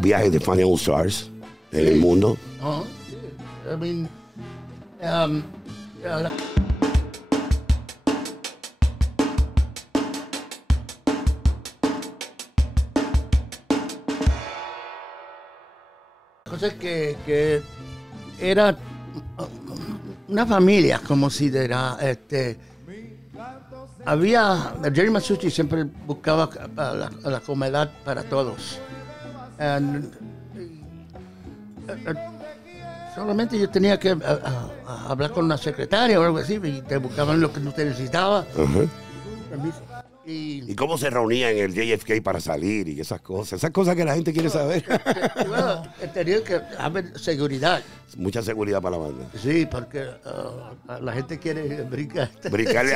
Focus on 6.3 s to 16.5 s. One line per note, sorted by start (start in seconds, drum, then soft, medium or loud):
6.38 snare soft
6.38 ride medium
6.57 kick loud
6.57 high tom medium
6.70 kick medium
6.82 snare loud
6.94 kick loud
6.94 closed hi-hat medium
7.14 closed hi-hat soft
7.32 snare medium
7.32 closed hi-hat medium
7.51 kick medium
7.51 closed hi-hat medium
7.69 kick medium
7.69 closed hi-hat medium
7.89 closed hi-hat medium
8.07 snare loud
8.07 closed hi-hat medium
8.25 closed hi-hat medium
8.44 closed hi-hat medium
8.63 closed hi-hat medium
8.82 kick medium
8.82 closed hi-hat medium
9.01 kick medium
9.01 closed hi-hat soft
9.19 snare medium
9.19 closed hi-hat medium
9.38 kick medium
9.38 closed hi-hat soft
9.57 kick medium
9.57 closed hi-hat medium
9.76 closed hi-hat medium
9.95 snare loud
9.95 closed hi-hat medium
10.14 snare soft
10.14 closed hi-hat medium
10.33 snare soft
10.33 closed hi-hat medium
10.51 closed hi-hat medium
10.70 kick medium
10.70 closed hi-hat medium
10.89 closed hi-hat medium
11.07 snare loud
11.07 closed hi-hat medium
11.27 kick medium
11.27 closed hi-hat medium
11.45 kick medium
11.45 closed hi-hat medium
11.65 closed hi-hat medium
11.83 snare loud
11.83 closed hi-hat medium
12.02 closed hi-hat medium
12.21 closed hi-hat medium
12.39 closed hi-hat medium
12.58 kick loud
12.58 closed hi-hat medium
12.77 kick medium
12.77 closed hi-hat soft
12.96 snare loud
12.96 closed hi-hat medium
13.14 kick medium
13.14 closed hi-hat medium
13.33 kick medium
13.33 closed hi-hat medium
13.52 closed hi-hat medium
13.70 snare loud
13.70 closed hi-hat medium
13.89 closed hi-hat medium
14.08 snare soft
14.21 snare soft
14.26 kick medium
14.26 crash medium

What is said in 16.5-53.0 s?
cosa es que, que era una familia, como si era, este, había, Jerry Masucci siempre buscaba a la, a la comodidad para todos. And, uh, uh, solamente yo tenía que uh, uh, hablar con una secretaria o algo así y te buscaban lo que usted necesitaba. Ajá. Y, ¿Y cómo se reunía en el JFK para salir y esas cosas? Esas cosas que la gente quiere saber. bueno, tenía que haber seguridad. Mucha seguridad para la banda. Sí, porque uh, la gente quiere brincar. Brincarle